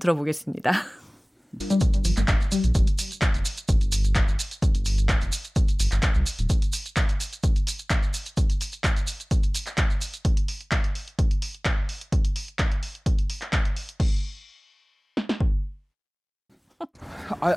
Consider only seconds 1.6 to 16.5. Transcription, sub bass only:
2.05 G1
2.17 G1
2.28 G1
2.64 A#1
2.75 G1
3.34 F1
3.69 G1
4.28 G1
4.75 G1
5.22 F1
5.80 G1
5.92 G1
6.15 C2
6.39 D1

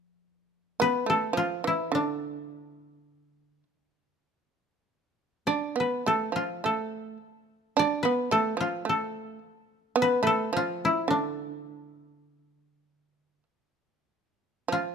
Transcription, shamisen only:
0.80 B3
1.06 A3
1.33 F3
1.64 E3
1.92 D3
5.47 D4
5.76 B3
6.06 A3
6.32 F3
6.64 A3
7.77 D4
8.05 B3
8.31 A3
8.57 F3
8.85 A3
9.96 B3
10.23 A3
10.53 F3
11.08 D3
14.68 F3

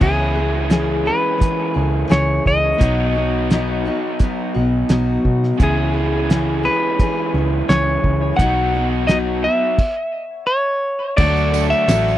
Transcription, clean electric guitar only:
0.02 G#4
1.07 B4
1.82 A4
2.12 C#5
2.47 D#5
5.63 G#4
6.65 B4
7.69 C#5
8.37 F#5
9.07 D#5
9.44 E5
10.47 C#5
11.17 D5
11.70 E5

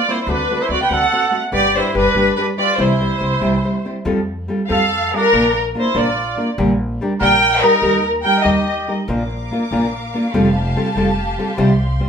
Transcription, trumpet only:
Already playing: F4
0.09 E4
0.20 E4
0.29 D4
0.62 E4
0.73 F#4
0.82 B4
0.93 A4
1.55 G4
1.78 E4
1.97 D4
2.41 D4
2.61 F4
2.81 E4
4.71 A4
5.15 D4
5.78 E4
5.99 F4
7.21 A#4
7.61 D#4
8.23 A#4
8.43 G4

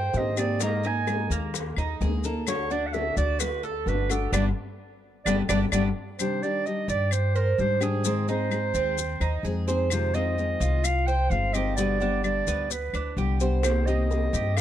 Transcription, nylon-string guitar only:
0.14 D#3 A#3 C4 G4
0.37 D#3 A#3 C4 G4
0.61 G#3 A#3 D#4 A#4
0.85 A#3 D#4 A#4
1.08 G#3 A#3 D#4 A#4
1.54 muted nylon-string guitar stroke
2.02 G#3 A#3 D#4 A#4
2.25 A#3 D#4 A#4
2.47 D3 A3 D4 F#4
2.70 A3 D4 F#4
2.95 D3 A3 D4 F#4
3.41 muted nylon-string guitar stroke
3.86 D3 A3 D4 F#4
4.10 A3 D4 F#4
4.34 G3 B3 D4
5.27 G3 B3 D4
5.50 G3 B3 D4
5.74 G3 B3 D4
6.19 C3 D#3 G3 D4 G4
6.44 D#3 G3 D4 G4
6.66 D#3 G3 D4 G4
7.12 muted nylon-string guitar stroke
7.58 D#3 G3 D4 G4
7.80 D#3 G3 D4 G4
8.05 D#3 G#3 C4 D#4 G#4
8.29 G#3 C4 D#4 G#4
8.51 G#3 C4 D#4 G#4
8.98 muted nylon-string guitar stroke
9.45 G#3 C4 D#4 G#4
9.68 G#3 C4 D#4 G#4
9.91 C3 D#3 G#3 C4 F4
10.15 D#3 G#3 C4 F4
10.38 D#3 G#3 C4 F4
10.84 muted nylon-string guitar stroke
11.30 D#3 G#3 C4 F4
11.55 D#3 G#3 C4 F4
11.77 B2 D3 G3 B3 G4
12.00 D3 G3 B3 G4
12.23 D3 G3 B3 G4
12.70 muted nylon-string guitar stroke
13.17 D3 G3 B3 G4
13.40 D3 G3 B3 G4
13.63 C3 D#3 A#3 C4 G4
13.87 D#3 A#3 C4 G4
14.10 D#3 A#3 C4 G4
14.57 muted nylon-string guitar stroke

